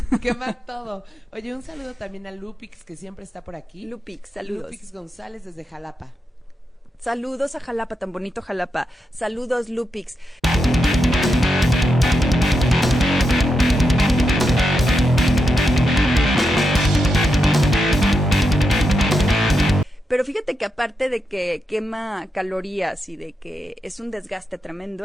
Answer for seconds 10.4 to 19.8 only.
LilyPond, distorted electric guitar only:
\new Staff \with { instrumentName = "Distorted electric guitar" } { \clef bass \time 4/4 \key e \minor \tempo 4 = 152 <e, b,>16 <e, b,>16 <e, b,>16 <e, b,>16 <g, d>16 <e, b,>16 <e, b,>16 <e, b,>16 <e, b,>16 <e, b,>16 <fis, cis fis>8 <e, b,>16 <e, b,>16 <e, b,>8 | <e, b,>16 <e, b,>16 <e, b,>16 <e, b,>16 <g, d>16 <e, b,>16 <e, b,>16 <e, b,>16 <e, b,>16 <e, b,>16 <fis, cis fis>8 <e, b,>16 <e, b,>16 <e, b,>8 | <e, b,>16 <e, b,>16 <e, b,>16 <e, b,>16 <g, d>16 <e, b,>16 <e, b,>16 <e, b,>16 <e, b,>16 <e, b,>16 <fis, cis fis>8 <e, b,>16 <e, b,>16 <e, b,>8 | <e, b,>16 <e, b,>16 <e, b,>16 <e, b,>16 <g, d>16 <e, b,>16 <e, b,>16 <e, b,>16 <g, d>16 <e, b,>16 <d a>16 <c g>16 <e, b, e>8 <g, d g>8 |
<g, d>16 <g, d>16 <g, d>16 <g, d>16 <a, e>16 <g, d>16 <g, d>16 <g, d>16 <g, d>16 <g, d>16 <a, e a>8 <g, d>16 <g, d>16 <g, d>8 | <g, d>16 <g, d>16 <g, d>16 <g, d>16 <a, e>16 <g, d>16 <g, d>16 <g, d>16 <g, d>16 <g, d>16 <a, e a>8 <g, d>16 <g, d>16 <g, d>8 | }